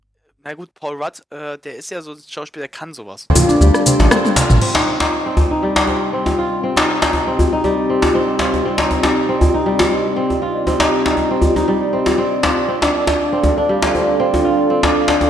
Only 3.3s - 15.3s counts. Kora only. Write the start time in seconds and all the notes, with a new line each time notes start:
Already playing: G3 C4 D4 F4
3.49 D4
3.61 G3
3.86 C4
4.11 C4
4.37 F4
4.62 C4
4.75 D#4
5.00 D#4
5.26 C4
5.51 D#4
5.63 G3
5.88 C4
6.13 C4
6.38 F4
6.63 C4
6.77 D#4
7.02 D#4
7.27 C4
7.53 D#4
7.64 G3
7.90 C4
8.15 C4
8.40 F4
8.65 C4
8.79 D#4
9.04 D#4
9.29 C4
9.54 D#4
9.66 G3
9.91 C4
10.16 C4
10.42 F4
10.67 C4
10.80 D#4
11.05 D#4
11.31 C4
11.56 D#4
11.68 G3
11.93 C4
12.18 C4
12.43 F4
12.68 C4
12.82 D4
13.07 D4
13.32 C4
13.57 D4
13.69 G3
13.94 C4
14.20 C4
14.45 F4
14.70 C4
14.83 D4
15.09 D4